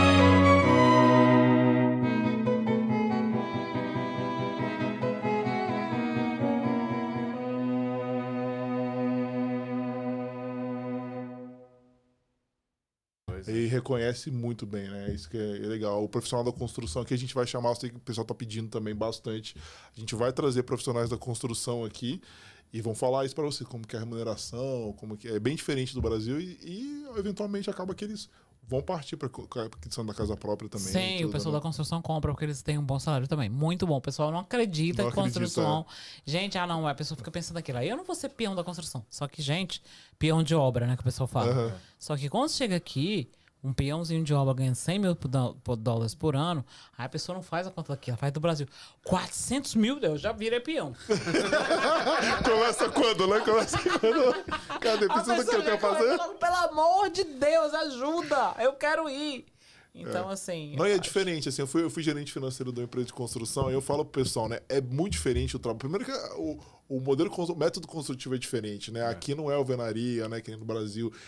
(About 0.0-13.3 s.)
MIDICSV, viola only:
0, 0, Header, 1, 2, 480
1, 0, Start_track
1, 0, Key_signature, 5, "major"
1, 0, Tempo, 453858
1, 682, Time_signature, 6, 3, 24, 8
1, 2130, Tempo, 428571
1, 5490, Tempo, 451467
1, 6450, Tempo, 487013
1, 7410, Tempo, 504626
1, 13484, End_track
2, 0, Start_track
2, 0, Title_t, "Viola"
2, 0, Program_c, 0, 41
2, 0, Note_on_c, 0, 61, 87
2, 667, Note_off_c, 0, 61, 0
2, 673, Note_on_c, 0, 63, 78
2, 1882, Note_off_c, 0, 63, 0
2, 2139, Note_on_c, 0, 57, 45
2, 2376, Note_off_c, 0, 57, 0
2, 2389, Note_on_c, 0, 57, 41
2, 2622, Note_off_c, 0, 57, 0
2, 2630, Note_on_c, 0, 57, 39
2, 2863, Note_off_c, 0, 57, 0
2, 2871, Note_on_c, 0, 57, 44
2, 3103, Note_off_c, 0, 57, 0
2, 3119, Note_on_c, 0, 57, 39
2, 3347, Note_off_c, 0, 57, 0
2, 3364, Note_on_c, 0, 57, 41
2, 3589, Note_off_c, 0, 57, 0
2, 3597, Note_on_c, 0, 55, 41
2, 3823, Note_off_c, 0, 55, 0
2, 3829, Note_on_c, 0, 55, 37
2, 4056, Note_off_c, 0, 55, 0
2, 4063, Note_on_c, 0, 55, 42
2, 4292, Note_off_c, 0, 55, 0
2, 4300, Note_on_c, 0, 55, 44
2, 4529, Note_off_c, 0, 55, 0
2, 4543, Note_on_c, 0, 55, 38
2, 4769, Note_off_c, 0, 55, 0
2, 4777, Note_on_c, 0, 55, 42
2, 5006, Note_off_c, 0, 55, 0
2, 5011, Note_on_c, 0, 56, 41
2, 5243, Note_off_c, 0, 56, 0
2, 5250, Note_on_c, 0, 56, 40
2, 5481, Note_off_c, 0, 56, 0
2, 5488, Note_on_c, 0, 56, 44
2, 5719, Note_off_c, 0, 56, 0
2, 5731, Note_on_c, 0, 56, 49
2, 5962, Note_off_c, 0, 56, 0
2, 5970, Note_on_c, 0, 56, 41
2, 6203, Note_off_c, 0, 56, 0
2, 6210, Note_on_c, 0, 56, 44
2, 6441, Note_off_c, 0, 56, 0
2, 6447, Note_on_c, 0, 58, 46
2, 6675, Note_off_c, 0, 58, 0
2, 6679, Note_on_c, 0, 58, 39
2, 6905, Note_off_c, 0, 58, 0
2, 6911, Note_on_c, 0, 58, 41
2, 7153, Note_off_c, 0, 58, 0
2, 7162, Note_on_c, 0, 58, 46
2, 7404, Note_off_c, 0, 58, 0
2, 7412, Note_on_c, 0, 58, 37
2, 7648, Note_off_c, 0, 58, 0
2, 7654, Note_on_c, 0, 58, 37
2, 7893, Note_off_c, 0, 58, 0
2, 7903, Note_on_c, 0, 59, 36
2, 11488, Note_off_c, 0, 59, 0
2, 13484, End_track
0, 0, End_of_file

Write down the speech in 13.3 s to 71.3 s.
dois. E reconhece muito bem, né? Isso que é legal. O profissional da construção que a gente vai chamar, eu sei que o pessoal tá pedindo também bastante. A gente vai trazer profissionais da construção aqui e vão falar isso para você, como que é a remuneração, como que é bem diferente do Brasil e, e, eventualmente acaba que eles vão partir para a questão da casa própria também. Sim, o pessoal né? da construção compra porque eles têm um bom salário também. Muito bom. O pessoal não acredita Não em construção. acredita, Gente, ah não, a pessoa fica pensando aquilo. Aí eu não vou ser peão da construção. Só que, gente, peão de obra, né? Que o pessoal fala. Aham. Só que quando chega aqui, um peãozinho de obra ganha 100 mil por dólares por ano, aí a pessoa não faz a conta daqui, ela faz do Brasil. 400 mil, Deus, já virei peão. Começa quando, né? Começa quando. Cadê? Precisa do que eu quero fazer? Pelo amor de Deus, ajuda! Eu quero ir. Então, assim. Não, e é eu diferente, assim, eu fui, eu fui gerente financeiro de uma empresa de construção e eu falo pro pessoal, né, é muito diferente o trabalho. Primeiro que o, o modelo, o método construtivo é diferente, né, aqui não é alvenaria, né, que nem no Brasil.